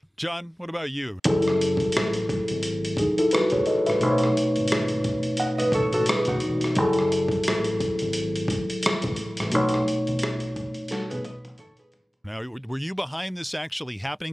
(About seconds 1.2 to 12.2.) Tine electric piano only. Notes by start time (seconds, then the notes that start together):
1.25 F#3 E4 G#4
1.29 A4
2.99 D#4 G#4
3.19 E4 A4
3.33 F#4 B4
3.52 G#4 C#5
3.67 A4 D#5
3.86 B4 E5
4.00 B2 A3 D#4
4.04 C5
4.11 C#5
6.76 F#3 E4 G#4
6.80 A4
9.52 B2 A3 D#4
9.56 C#5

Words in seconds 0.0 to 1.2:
John, what about you?